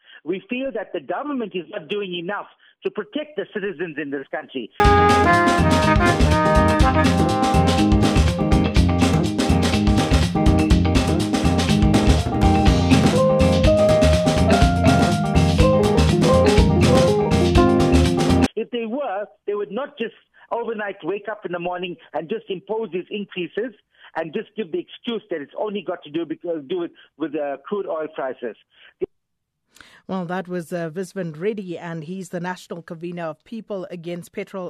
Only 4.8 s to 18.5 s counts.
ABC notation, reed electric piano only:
X:1
M:4/4
L:1/16
Q:"Swing 16ths" 1/4=123
K:Fm
V:1 name="Reed electric piano"
z16 | z12 c4 | z16 | z8 z2 e2 f2 g2 |
z4 [=Bc]4 e e6 [=ef]- | [=ef]2 [ef]4 z2 (3[=Bc]2 A2 _B2 (3F2 [=Bc]2 A2 | (3B2 F2 [=Bc]2 (3A2 _B2 F2 [CF]8 |]
V:2 name="Reed electric piano"
[A,B,EG] z2 [A,B,EG]3 z2 [A,B,EG]3 z2 [A,B,EG]3- | [A,B,EG] z2 [A,B,EB]3 z2 [A,B,EG]3 z2 [A,B,EG]3- | [A,B,EG] z2 [A,B,EG]3 z2 [A,B,EG]3 z2 [A,B,EG]3- | [A,B,EG] z2 [A,B,EG]3 z2 [A,B,EG]3 z2 [A,B,EG]3 |
z2 [E,G,A,B,]6 z8 | z2 [E,G,A,B,]8- [E,G,A,B,]2 [E,G,A,B,]2 z2 | [E,G,A,B,]16 |]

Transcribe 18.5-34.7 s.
If they were, they would not just overnight wake up in the morning and just impose these increases and just give the excuse that it's only got to do because do it with uh, crude oil prices. Well, that was uh, Visvin Reddy, and he's the national convener of People Against Petrol